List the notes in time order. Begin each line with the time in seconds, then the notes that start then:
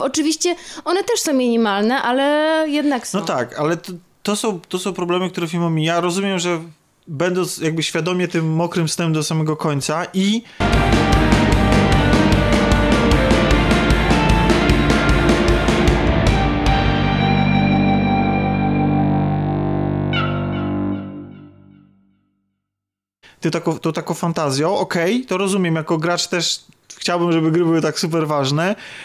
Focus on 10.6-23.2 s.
Already playing: G2 D3 G3 A#3 D4 F4 F5
10.72 G1 G2 D3 G3 A#3 D4 G4, kick, open hi-hat
10.77 G5
10.93 G2 D3 G3 A#3 D4 G4 G5, snare
11.12 D2 G2 D3 G3 A#3 D4, kick, open hi-hat
11.17 D#4 D#5
11.32 G1 G2 D3 G3 A#3 D4 D#4, snare
11.38 D#5
11.52 G1 G2 D3 G3 A#3 D4, kick, open hi-hat
11.56 G4 G5
11.72 G1 G2 D3 G3 A#3 D4, snare
11.92 G1 G2 D3 G3 A#3 D4 D5, kick, open hi-hat
12.12 G2 D3 G3 A#3 D4 D#4, snare
12.16 D#5
12.31 G1 G2 D3 G3 A#3 D4 D5, kick, open hi-hat
12.50 G1 G2 D3 G3 A#3 D4, snare
12.71 G1 G2 D3 G3 A#3 D4, kick, open hi-hat
12.90 C2 G2 D3 G3 A#3 D4, snare
12.95 A#3 A#4
13.10 D2 D3 F3 A3 C4 D4 C5, kick, open hi-hat
13.30 A2 D3 F3 A3 D4 D5, snare
13.50 D2 D3 F3 A3 D4 F4 F5, kick, open hi-hat
13.70 D2 D3 F3 A3 D4 F4 F5, snare
13.90 D2 D3 F3 A3 D4, kick, open hi-hat
14.05 G5
14.10 D3 F3 A3 D4 A4 A5, snare
14.28 A2 D3 F3 A3 D4, kick, open hi-hat
14.48 D2 D3 F3 A3 D4 F4 F5, snare
14.68 D2 D3 F3 A3 D4, kick, open hi-hat
14.89 D2 D3 F3 A3 D4, snare
15.08 D2 D3 F3 A3 D4, kick, open hi-hat
15.29 D3 F3 A3 D4, snare
15.48 D2 D3 F3 A3 D4, kick, open hi-hat
15.67 D2 D3 F3 A3 D4, snare
15.87 D2 D3 F3 A3 D4, kick, snare
16.07 A1 D3 F3 A3 D4, floor tom
16.25 G1 G2 D3 G3 A#3 D4 G4, kick, snare
16.29 G5
16.66 G1 G2 D3 G3 A#3 D4 G4 G5, kick, crash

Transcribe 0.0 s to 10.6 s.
Oczywiście one też są minimalne, ale jednak są. No tak, ale to, to, są, to są problemy, które film. Ja rozumiem, że będąc jakby świadomie tym mokrym snem do samego końca i